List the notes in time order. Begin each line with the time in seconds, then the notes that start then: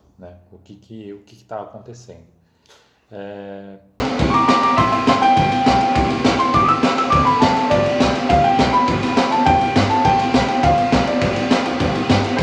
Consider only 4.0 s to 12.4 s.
4.05 C4 D4 A4, ride
4.19 C2 C3 G3 A#3 E4 G4, kick, ride
4.30 A#5 C#6 D6, muted upright bass stroke, ride
4.34 A#3 E4 G4
4.48 G2 G3 A#3 E4 G4 A#5 D6, snare, ride
4.62 G2 E4 G4 A#5 D6, ride
4.67 A#3
4.77 A2 C3 G3 A#3 E4 G4 E5 C6, kick, ride
4.92 E4 G4 E5 C6, muted upright bass stroke, ride
4.96 A#3
5.06 C3 G3 A#3 E4 G4 E5 C6, snare, ride
5.21 A#3 E4 G4 G5, muted upright bass stroke, snare, ride
5.36 G1 G2 D3 F3 B3 F4 G4, kick, ride
5.50 F3 B3 F4 G4, muted upright bass stroke, ride
5.65 B1 F3 B3 F4 G4, snare, ride
5.80 F3 B3 F4 G4, ride
5.94 C2 C3 G3 A#3 E4 G4, kick, ride
6.09 A#3 E4 G4, muted upright bass stroke, ride
6.24 A1 G3 A#3 E4 G4, snare, ride
6.38 A#3 E4 G4 C6, ride
6.54 G1 G2 D3 F3 B3 F4 G4 D6, kick, ride
6.64 G4 D#6
6.68 F3 B3 F4 E6, muted upright bass stroke, ride
6.82 D2 F3 B3 F4 G4, snare, ride
6.97 D2 F3 B3 F4 G4 E6, ride
7.10 D2 D3 F#3 C4 D4 D6, kick, ride
7.15 A4
7.25 D4 A4 B5, ride
7.30 C4
7.40 F#1 F#3 C4 D4 A5, kick, snare, ride
7.45 A4
7.56 C4 D4 A4, snare, ride
7.70 G1 G2 D3 F3 B3 F4 G4 D5, kick, ride
7.85 F3 B3 F4 G4, muted upright bass stroke, ride
7.99 B1 F3 B3 F4 G4, snare, ride
8.13 F3 B3 F4 G4, muted upright bass stroke, ride
8.29 D2 G2 D3 F3 B3 F4 G4 F5, kick, ride
8.44 F3 B3 F4 G4 G5, ride
8.58 B1 F3 B3 F4 G4, kick, snare, ride
8.73 F3 B3 F4 G4 B5, ride
8.87 G1 G2 D3 F3 B3 F4 G4, kick, ride
9.02 F3 B3 F4 G4, muted upright bass stroke, snare, ride
9.16 D2 F3 B3 F4 G4, snare, ride
9.31 D2 F3 B3 F4 G4 A5, ride
9.45 E2 G2 D3 F3 B3 F4 G4 G5, kick, ride
9.61 F3 B3 F4 G4, muted upright bass stroke, ride
9.75 G2 F3 B3 F4 G4, kick, snare, ride
9.90 F3 B3 F4 G4 A5, muted upright bass stroke, ride
10.04 G1 G2 D3 F3 B3 F4 G4 G5, kick, ride
10.19 F3 B3 F4 G4, muted upright bass stroke, ride
10.34 B1 F3 B3 F4 G4, snare, ride
10.48 F3 B3 F4 G4, muted upright bass stroke, ride
10.63 D2 G2 D3 F3 B3 F4 G4 F5, kick, ride
10.78 F3 B3 F4 G4, muted upright bass stroke, ride
10.92 B1 F3 B3 F4 G4, kick, snare, ride
11.07 F3 B3 F4 G4 D5, muted upright bass stroke, ride
11.21 G1 G2 D3 F3 B3 F4 G4, kick, ride
11.36 F3 B3 F4 G4, muted upright bass stroke, ride
11.50 D2 F3 B3 F4 G4, snare, ride
11.65 D2 F3 B3 F4 G4, ride
11.80 E2 G2 D3 F3 B3 F4 G4, kick, ride
11.94 F3 B3 F4 G4, muted upright bass stroke, ride
12.09 G2 F3 B3 F4, kick, snare, ride
12.14 G4
12.24 F3 B3 F4 G4, ride
12.37 C2 C3 G3 A#3 C5, kick, ride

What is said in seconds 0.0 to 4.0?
né? O que que o que está acontecendo? É,